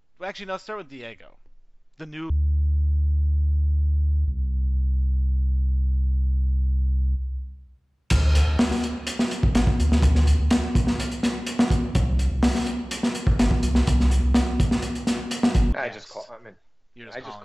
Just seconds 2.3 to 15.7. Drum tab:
CC |----------------|----------------|----------------|x---------------|
HH |----------------|----------------|----------------|x-x-o-x-x-x-x-x-|
SD |----------------|----------------|----------------|----oo---o--o--o|
BD |----------------|----------------|----------------|o----------o-o--|

CC |----------------|----------------|----------------|
HH |x-x-x-x-xxx-x-x-|x-x-o-x-x-x-x-x-|x-x-x-x-xxx-x-x-|
SD |-o--o--o--o--o--|----oo---o--o--o|-o--o--o--o--o--|
BD |o-----o-------o-|o----------o-o--|o-----o-------o-|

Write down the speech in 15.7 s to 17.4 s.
I guest. just call. I mean, You're just I just calling.